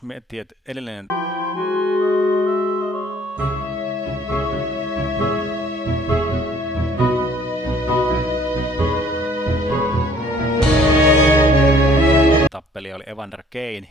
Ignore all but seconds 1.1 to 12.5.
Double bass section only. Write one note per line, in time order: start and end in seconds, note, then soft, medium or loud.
3.38 3.46 C#2 soft
4.06 4.14 C#2 soft
4.29 4.37 C#2 soft
4.51 4.59 C#2 soft
4.96 5.04 C#2 soft
5.18 5.26 E1 soft
5.86 5.94 E1 soft
6.08 6.16 E1 medium
6.31 6.39 E1 soft
6.76 6.84 E1 soft
6.98 7.06 B1 medium
7.65 7.73 B1 soft
7.88 7.96 B1 medium
8.10 8.18 B1 soft
8.55 8.63 B1 soft
8.78 8.86 E1 soft
9.47 9.55 E1 soft
9.70 9.78 E1 soft
9.93 10.01 E1 soft
10.39 10.47 E1 soft
10.62 12.39 C#2 medium
12.42 12.47 E2 medium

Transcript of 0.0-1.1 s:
miettii, että edellinen